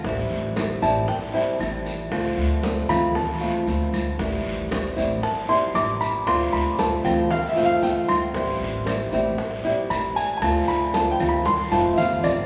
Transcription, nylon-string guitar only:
X:1
M:4/4
L:1/8
Q:1/4=116
K:Am
V:1 name="Nylon-string guitar"
[E,G,CE]2 [E,G,CE] [G,CE] z [G,CE] [E,G,CE]2 | [D,A,CF]2 [D,A,CF] [A,CF] z [A,CF] [D,A,CF]2 | [E,G,CE]2 [E,G,CE] [G,CE] z [G,CE] [E,G,CE]2 | [D,A,CF]2 [D,A,CF] [A,CF] z [A,CF] [D,A,CF]2 |
[E,G,CE]2 [E,G,CE] [G,CE] z [G,CE] [E,G,CE]2 | [D,A,CF]2 [D,A,CF] [A,CF] z [A,CF] [D,A,CF]2 |]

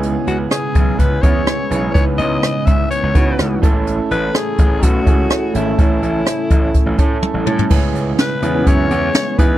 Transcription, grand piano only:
X:1
M:4/4
L:1/16
Q:1/4=125
K:C#m
V:1 name="Grand piano"
[B,CEG]4- [B,CEG] z4 z [B,CEG]4 [B,CEG]2 | [B,CDEB]6- [B,CDEB] z3 [B,CDEF]4 [A,CEA]2- | [A,CEA]4- [A,CEA] z4 z [A,CEG]4 [A,CEA]2 | [A,CEA]6- [A,CEA] z3 [A,CEA]4 [A,CEA]2 |
[B,CEG]6 [B,CEG] [B,CEG]6- [B,CEG] [B,DEG]2 |]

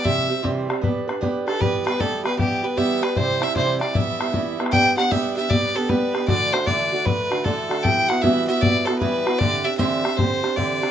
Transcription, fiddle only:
X:1
M:4/4
L:1/8
Q:"Swing" 1/4=154
K:Em
V:1 name="Fiddle"
e2 z4 z A | B B A B G B e B | c e c d e3 z | [K:G] g f e e d A B2 |
d c d2 B2 A2 | g f e e d A B2 | d e e2 c2 d2 |]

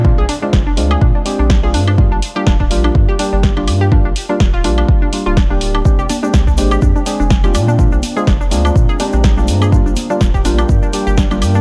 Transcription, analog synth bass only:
X:1
M:4/4
L:1/16
Q:"Swing 16ths" 1/4=124
K:Bbmix
V:1 name="Analog synth bass" clef=bass
B,, B,,, z2 F,,,2 D,,2 B,, z2 B,,,3 G,,2- | G,, G,,, z2 D,,,2 B,,,2 G,, z2 G,,,3 G,,2- | G,, G,,, z2 D,,,2 B,,,2 z3 D,,,4- D,,, | z F,,, z2 C,,2 A,,,2 F,, z2 F,,,3 B,,2- |
B,, B,,, z2 F,,,2 D,,2 B,, z2 B,,,3 G,,2- | G,, G,,, z2 D,,,2 B,,,2 G,, z2 G,,,3 G,,2 |]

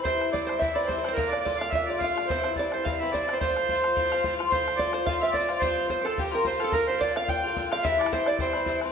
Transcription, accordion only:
X:1
M:4/4
L:1/16
Q:"Swing" 1/4=216
K:F
V:1 name="Accordion"
c4 d2 c2 e2 d2 c4 | B2 d2 d2 f2 e2 d2 f4 | c4 d2 c2 f2 e2 d3 c | c12- c2 z2 |
c4 d2 c2 f2 e2 d4 | c4 c2 A2 G2 B2 c2 A2 | B2 c2 d2 f2 g6 f2 | e2 d2 c2 d2 c6 z2 |]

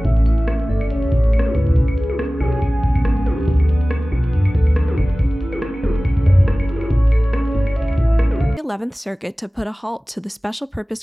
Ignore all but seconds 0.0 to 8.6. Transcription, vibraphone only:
X:1
M:4/4
L:1/16
Q:"Swing 16ths" 1/4=140
K:Aphr
V:1 name="Vibraphone"
^C z E z C z A z C A ^c z C z E z | ^C z ^G z C G ^c z C z C C ^G, C =G C | D A d z D z F z D z A z D A d z | ^C z E z C z A z C A ^c z C z E z |
^C z A z C A ^c z C z E z C z A z |]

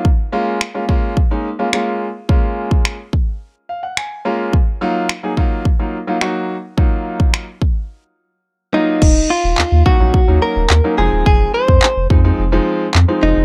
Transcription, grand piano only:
X:1
M:4/4
L:1/16
Q:1/4=107
K:Ebdor
V:1 name="Grand piano"
z2 [A,B,DF]2 z [A,B,DF] [A,B,DF]2 z [A,B,DE] z [A,B,DF] [A,B,DF]2 z2 | [A,B,DF]4- [A,B,DF] z4 z f g a2 [A,B,DFb]2 | z2 [G,B,EF]2 z [G,B,EA] [G,B,EF]2 z [G,B,EF] z [G,B,EF] [G,B,EG]2 z2 | [G,B,EF]4- [G,B,EF] z8 z [G,B,EF]2 |
z6 [G,B,DE] [G,B,DE] z [G,B,DE]2 z2 [G,B,DE] [F,A,CE]2- | [F,A,CE]4 z2 [F,A,CE] [F,A,CE] z [F,A,CE]2 z2 [F,A,CE]3 |]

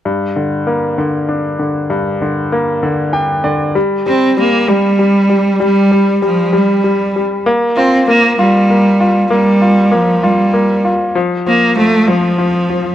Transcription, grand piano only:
X:1
M:6/8
L:1/8
Q:3/8=65
K:Gm
V:1 name="Grand piano" clef=bass
G,, D, B, D, D D, | G,, D, B, D, [Dg] [D,d] | G, G, G, G, G, G, | G, G, G, G, G, G, |
B, F B, F B, F | B, F B, F B, F | F, F, F, F, F, F, |]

